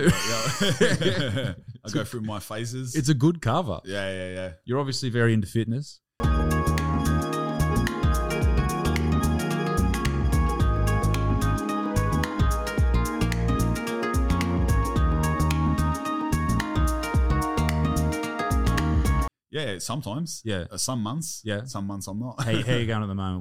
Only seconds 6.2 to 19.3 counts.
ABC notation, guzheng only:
X:1
M:4/4
L:1/16
Q:"Swing 16ths" 1/4=110
K:Ebm
V:1 name="Guzheng"
E2 d z D z E z e2 d z F E z B- | B G z B, z e2 B B, A z D B, z d z | E2 d z D z E z e2 d z F E z B | z F z B, z e2 B B, A z D B, z d z |
E2 d z D z E z e2 d z F E z B- | B G z B, z e2 B B, A z D B, z d z |]